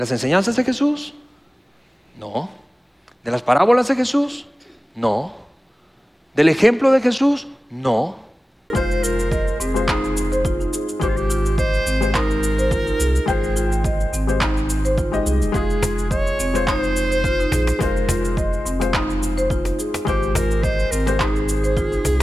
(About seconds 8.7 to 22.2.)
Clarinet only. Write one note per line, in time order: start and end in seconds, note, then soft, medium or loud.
8.75 9.05 C5 loud
9.03 9.59 A#4 loud
9.60 10.69 G#4 medium
11.02 11.10 G4 loud
11.09 11.19 F4 medium
11.17 11.58 G4 loud
11.58 12.16 C5 loud
12.15 13.29 A#4 loud
13.28 13.84 G#4 loud
15.54 16.07 G#4 loud
16.10 16.69 C#5 loud
16.67 17.82 C5 loud
17.80 18.37 A#4 medium
20.07 20.37 G4 loud
20.35 20.65 A#4 loud
20.63 20.93 C5 loud
20.91 21.19 A#4 loud
21.20 22.23 G#4 loud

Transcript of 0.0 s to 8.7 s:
las enseñanzas de Jesús? No. ¿De las parábolas de Jesús? No. ¿Del ejemplo de Jesús? No.